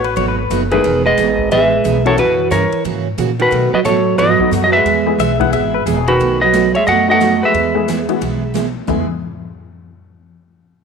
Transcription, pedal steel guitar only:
0.05 0.16 B4 medium
0.17 0.28 C#5 medium
0.28 0.37 B4 medium
0.38 0.60 B4 medium
5.20 5.40 E5 medium
5.41 5.53 F#5 medium
5.53 5.73 E5 medium
5.74 5.86 B4 medium
5.86 6.12 G#4 loud

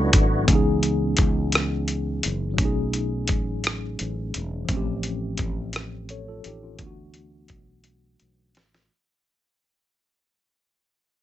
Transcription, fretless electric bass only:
0.14 0.45 G#1 medium
0.49 1.15 C#2 loud
1.19 2.20 C#2 medium
2.26 2.59 F#1 medium
2.59 3.30 B1 medium
3.30 3.95 A1 medium
4.01 4.32 A1 medium
4.36 4.66 E1 medium
4.69 5.35 A1 medium
5.40 6.41 A1 medium
6.46 6.77 A1 medium
6.80 7.46 D2 medium
7.51 8.16 B1 medium
8.22 8.57 B1 medium
8.57 8.88 A1 medium

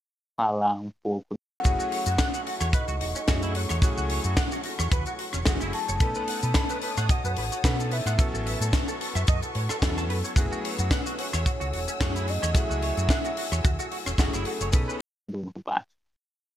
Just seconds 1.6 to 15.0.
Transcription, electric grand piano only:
1.63 3.25 F#3 medium
1.63 3.25 A3 medium
1.63 3.25 C#4 medium
1.63 3.25 E4 medium
1.63 3.26 G#4 loud
3.28 3.79 F#3 medium
3.28 3.79 A3 medium
3.28 3.80 C#4 medium
3.28 3.79 E4 medium
3.28 3.80 G#4 medium
3.82 5.43 F#3 medium
3.82 5.43 A3 medium
3.82 5.43 C#4 medium
3.82 5.44 E4 medium
3.82 5.44 G#4 loud
5.46 5.98 F#3 medium
5.46 5.98 A3 medium
5.46 5.98 C#4 medium
5.46 5.98 E4 medium
5.46 5.98 G#4 medium
6.00 7.61 A3 medium
6.00 7.61 B3 medium
6.00 7.61 C#4 medium
6.00 7.62 D#4 medium
6.00 7.62 A4 loud
7.64 8.16 B3 medium
7.64 8.16 C#4 medium
7.64 8.16 D#4 medium
7.64 8.16 A4 medium
8.18 9.79 F#3 medium
8.18 9.79 B3 medium
8.18 9.80 C#4 medium
8.18 9.80 E4 medium
8.18 9.80 A4 loud
9.83 10.34 F#3 medium
9.83 10.34 B3 medium
9.83 10.34 C#4 medium
9.83 10.34 E4 medium
9.83 10.35 A4 medium
10.37 11.97 F#3 medium
10.37 11.98 A3 medium
10.37 11.98 C#4 medium
10.37 11.98 E4 medium
10.37 11.98 G#4 loud
12.00 12.52 F#3 medium
12.00 12.52 A3 medium
12.00 12.52 C#4 medium
12.00 12.52 E4 medium
12.00 12.52 G#4 medium
12.54 14.15 F#3 medium
12.54 14.15 A3 medium
12.54 14.16 C#4 medium
12.54 14.16 E4 medium
12.54 14.16 G#4 loud
14.18 14.70 F#3 medium
14.18 14.70 A3 medium
14.18 14.70 C#4 medium
14.18 14.71 E4 medium
14.18 14.71 G#4 medium
14.72 15.01 B3 medium
14.72 15.01 C#4 medium
14.72 15.01 D#4 medium
14.72 15.01 G#4 medium
14.72 15.01 A4 loud

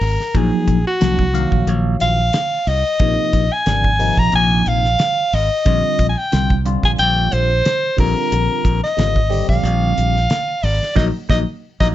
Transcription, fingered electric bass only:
0.01 0.16 G#1 loud
0.35 0.50 A#1 loud
0.68 0.83 A#1 medium
1.02 1.45 C2 medium
1.52 1.65 A#1 medium
1.67 1.95 A#1 medium
2.01 2.29 A#1 medium
2.67 2.82 C2 medium
3.00 3.15 A#1 medium
3.33 3.49 A#1 medium
3.67 4.10 G#1 medium
4.17 4.31 A#1 medium
4.33 4.61 A#1 medium
4.67 4.95 A#1 medium
5.33 5.48 G#1 loud
5.66 5.81 A#1 loud
5.99 6.14 A#1 medium
6.33 6.76 C2 medium
6.83 6.97 A#1 medium
6.99 7.27 A#1 medium
7.33 7.61 A#1 medium
7.98 8.13 A#1 medium
8.32 8.47 A#1 medium
8.65 8.80 A#1 medium
8.98 9.41 G#1 medium
9.49 9.62 A#1 medium
9.63 9.92 A#1 loud
9.98 10.26 A#1 medium
10.63 10.79 G#1 medium
10.96 11.10 A#1 medium
11.29 11.43 A#1 medium
11.80 11.92 A#1 medium

